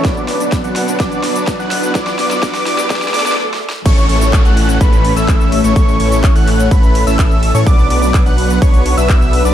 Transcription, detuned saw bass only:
\new Staff \with { instrumentName = "Detuned saw bass" } { \clef bass \time 4/4 \key a \major \tempo 4 = 126 b,,8 b,,8. b,,8. b,,8 b,,8. b,,8. | b,,8 b,,8 b,,8 b,,8 b,,8 b,,8 r4 | a,,8 a,,8. a,,8. a,,8. a,,4 a,,16 | a,,8 a,,8. a,,8. a,,8. a,,4 a,16 |
b,,8 b,,8. b,,8. b,,8. b,,4 b,,16 | }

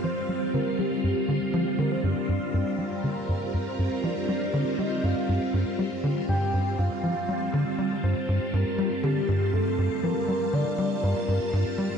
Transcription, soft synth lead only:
\new Staff \with { instrumentName = "Soft synth lead" } { \time 4/4 \key g \minor \tempo 4 = 120 c''4 bes'8 g'4. r8 bes'16 c''16 | d''4 d''8. c''16 bes'4 c''4 | d''4. ees''8 f''4. r8 | r8 g''4 f''8 f''4 r4 |
c''4 bes'4 g'4 a'4 | bes'4 d''4 bes'4. r8 | }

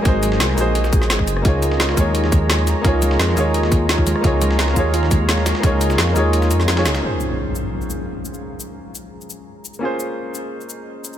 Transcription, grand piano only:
\new Staff \with { instrumentName = "Grand piano" } { \time 4/4 \key bes \minor \tempo 4 = 172 <bes ees' ges' aes' c''>4. <bes ees' ges' aes' c''>2~ <bes ees' ges' aes' c''>8 | <bes ees' f' aes' des''>4. <bes ees' f' aes' des''>2~ <bes ees' f' aes' des''>8 | <bes ees' f' aes' des''>4. <bes ees' f' aes' des''>2~ <bes ees' f' aes' des''>8 | <bes ees' f' aes' des''>4. <bes ees' f' aes' des''>2~ <bes ees' f' aes' des''>8 |
<bes ees' f' aes' des''>4. <bes ees' f' aes' des''>4.~ <bes ees' f' aes' des''>16 <bes ees' f' aes' des''>8. | <bes des' f' aes' c''>1~ | <bes des' f' aes' c''>1 | <bes des' f' aes' c''>1 | }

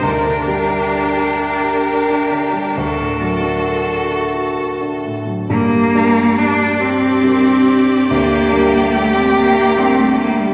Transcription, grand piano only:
\new Staff \with { instrumentName = "Grand piano" } { \time 12/8 \key g \minor \tempo 4. = 45 d,16 d16 g16 d'16 bes'16 g'16 bes'16 g'16 bes'16 d'16 d16 g16 d,16 a,16 fis16 d'16 a'16 fis'16 a'16 fis'16 a'16 d'16 a,16 fis16 | g,8 <g d' bes'>4. <g d' bes'>4 d,8 <g d' bes'>4. <g d' bes'>4 | }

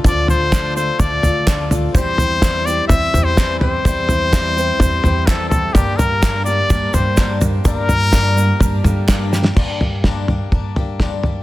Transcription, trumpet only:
\new Staff \with { instrumentName = "Trumpet" } { \time 4/4 \key g \dorian \tempo 4 = 126 d''8 c''4 c''8 d''4. r8 | c''4. d''8 e''8. c''8. c''8~ | c''2. a'8 a'8 | g'8 bes'4 d''4 c''4 r8 |
bes'2. r4 | r1 | }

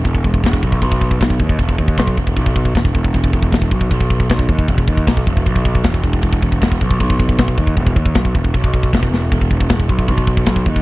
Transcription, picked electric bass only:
\new Staff \with { instrumentName = "Picked electric bass" } { \clef bass \time 4/4 \key c \lydian \tempo 4 = 155 e,,8 e,,8 e,,8 b,,8 b,,4 b,,8 dis,8 | e,,8 dis,8 b,,8 e,,8 b,,4 e,,8 e,,8 | e,,8 e,,8 e,,8 b,,8 b,,4 b,,8 dis,8 | e,,8 dis,8 b,,8 e,,8 b,,4 e,,8 e,,8 |
e,,8 e,,8 e,,8 b,,8 b,,4 b,,8 dis,8 | e,,8 dis,8 b,,8 e,,8 b,,4 e,,8 e,,8 | e,,8 e,,8 e,,8 b,,8 b,,4 b,,8 dis,8 | }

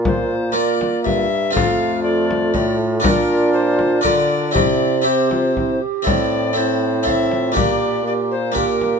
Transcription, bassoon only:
\new Staff \with { instrumentName = "Bassoon" } { \clef bass \time 3/4 \key bes \lydian \tempo 4 = 120 bes,4. r8 g,4 | f,2 a,4 | bes,2 d4 | c2~ c8 r8 |
a,2. | bes,2. | }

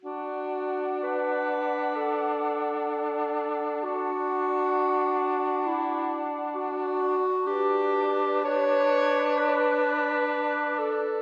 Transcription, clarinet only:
\new Staff \with { instrumentName = "Clarinet" } { \time 4/4 \key d \major \tempo 4 = 64 fis'4 b'4 a'2 | fis'2 e'8 r8 fis'4 | g'4 cis''4 b'4. a'8 | }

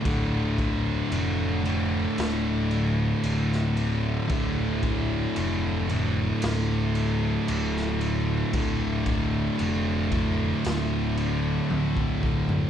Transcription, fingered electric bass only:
\new Staff \with { instrumentName = "Fingered electric bass" } { \clef bass \time 4/4 \key c \mixolydian \tempo 4 = 57 d,,4 f,,4 d,,4 d,,4 | d,,4 f,,4 d,,4 d,,4 | d,,4 f,,4 d,,4 d,,4 | }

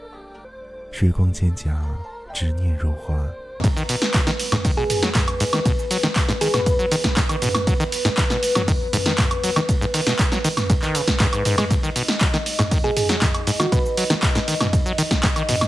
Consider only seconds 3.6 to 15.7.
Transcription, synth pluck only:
\new Staff \with { instrumentName = "Synth pluck" } { \time 4/4 \key gis \minor \tempo 4 = 119 r2 r16 gis'16 gis'16 r4 r16 | r4. gis'16 b'16 b'16 r4. r16 | r1 | r1 |
r2 r16 gis'16 gis'16 r4 fis'16 | b'8. r2. r16 | }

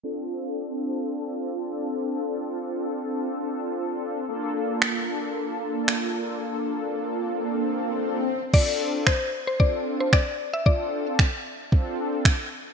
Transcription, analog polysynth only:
\new Staff \with { instrumentName = "Analog polysynth" } { \time 4/4 \key d \minor \tempo 4 = 113 <c' d' f' a'>1~ | <c' d' f' a'>1 | <bes d' f' a'>1~ | <bes d' f' a'>2.~ <bes d' f' a'>8 r8 |
<c' d' f' a'>4 r4 <c' d' f' a'>4 r4 | <c' d' f' a'>4 r4 <c' d' f' a'>4 r4 | }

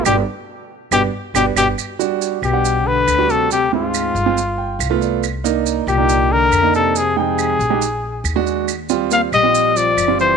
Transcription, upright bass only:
\new Staff \with { instrumentName = "Upright bass" } { \clef bass \time 4/4 \key c \lydian \tempo 4 = 139 g,,8 r4. g,,8 r8 g,,8 g,,8 | r4. b,,4. d,4~ | d,4. g,,4. c,4~ | c,4. c,4. f,4~ |
f,4. bes,,4. ees,4~ | ees,4. bes,,4. fis,,4 | }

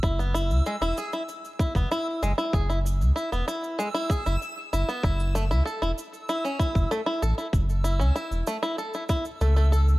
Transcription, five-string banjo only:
\new Staff \with { instrumentName = "Five-string banjo" } { \time 4/4 \key e \mixolydian \tempo 4 = 96 e'16 b16 e'8 gis16 e'16 gis'16 e'16 r8 e'16 b16 e'8 gis16 e'16 | gis'16 e'16 r8 e'16 b16 e'8 gis16 e'16 gis'16 e'16 r8 e'16 b16 | e'8 a16 e'16 a'16 e'16 r8 e'16 cis'16 e'8 a16 e'16 a'16 e'16 | r8 e'16 cis'16 e'8 a16 e'16 a'16 e'16 e'16 r16 a16 a16 a'16 r16 | }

